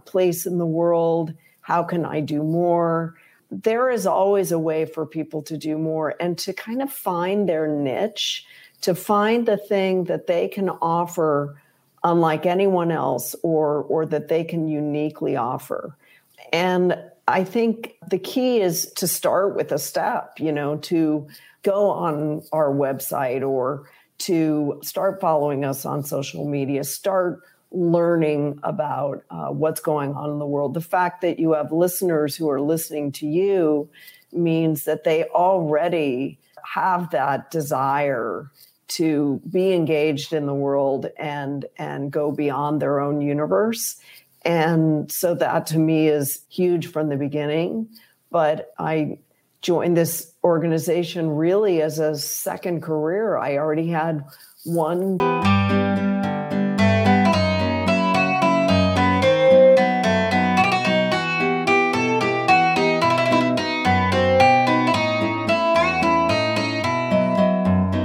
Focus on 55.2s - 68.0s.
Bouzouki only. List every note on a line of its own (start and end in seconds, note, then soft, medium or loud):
55.20 55.44 B3 medium
55.45 56.75 G3 medium
56.79 57.04 A3 medium
57.06 57.24 B3 medium
57.25 57.32 E4 medium
57.33 57.87 D#4 medium
57.88 58.14 E4 medium
58.14 58.41 F#4 medium
58.42 58.67 E4 medium
58.68 58.94 D#4 medium
58.96 59.22 B3 medium
59.22 59.76 C4 medium
59.77 60.02 B3 medium
60.04 60.29 A3 medium
60.31 60.59 B3 medium
60.57 60.63 F#4 medium
60.64 60.71 G4 medium
60.72 60.86 F#4 medium
60.85 61.10 D#4 medium
61.12 61.63 F#4 medium
61.67 61.93 G4 medium
61.93 62.20 A4 loud
62.21 62.46 G4 medium
62.48 62.74 F#4 medium
62.76 63.01 D#4 medium
63.02 63.09 E4 medium
63.10 63.16 E4 medium
63.18 63.24 E4 medium
63.26 63.31 E4 medium
63.32 63.39 E4 medium
63.41 63.47 E4 medium
63.57 63.83 D#4 medium
63.85 64.10 B3 medium
64.12 64.40 C4 medium
64.40 64.65 G4 medium
64.67 64.87 B3 medium
64.87 64.94 E4 medium
64.94 65.44 D#4 medium
65.49 65.74 E4 medium
65.76 66.02 F#4 medium
66.03 66.28 E4 medium
66.29 66.55 D#4 medium
66.56 66.82 D#4 medium
66.84 68.04 E4 medium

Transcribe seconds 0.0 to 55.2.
place in the world? How can I do more? There is always a way for people to do more and to kind of find their niche, to find the thing that they can offer unlike anyone else or or that they can uniquely offer. And i think the key is to start with a step you know to go on our website or to start following us on social media start learning about uh, what's going on in the world. The fact that you have listeners who are listening to you means that they already have that desire to be engaged in the world and and go beyond their own universe. And so that to me is huge from the beginning. But i joined this organization really as a second career. I already had one